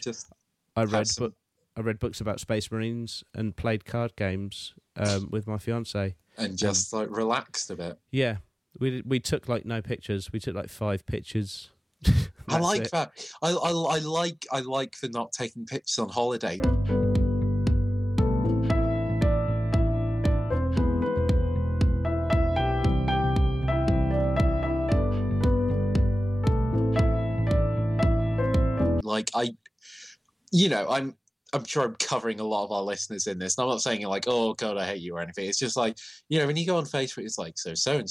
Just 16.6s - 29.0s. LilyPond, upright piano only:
<<
  \new Staff \with { instrumentName = "Upright piano" } { \time 4/4 \key a \minor \tempo 4 = 116 <b b'>8 b'4. r4 <a a'>4 | <e' e''>4 <d' d''>4 <e' e''>4 <d' d''>8 <c' c''>8 | b'8 <b b'>4. r8 <e' e''>8 <e' e''>8 <g' g''>8~ | <g' g''>8 <g' g''>8~ \tuplet 3/2 { <g' g''>4 <e' e''>8~ } <e' e''>8 <d' d''>8 <e' e''>8 <e' e''>8 |
<d' d''>4 <b b'>2 <a a'>4 | <e' e''>4 <d' d''>4 <e' e''>8. <c' c''>8. <d' d''>8 | }
  \new Staff \with { instrumentName = "Upright piano" } { \clef bass \time 4/4 \key a \minor r8 <d g b>2~ <d g b>8 <d g b>8 <e a c'>8 | r1 | <e gis b>8 r2. r8 | <e g c'>4. r8 <e g c'>8 r4. |
<d g b>4. <d g b>8 r4. <e a c'>8~ | <e a c'>2.~ <e a c'>8 <e gis b>8 | }
>>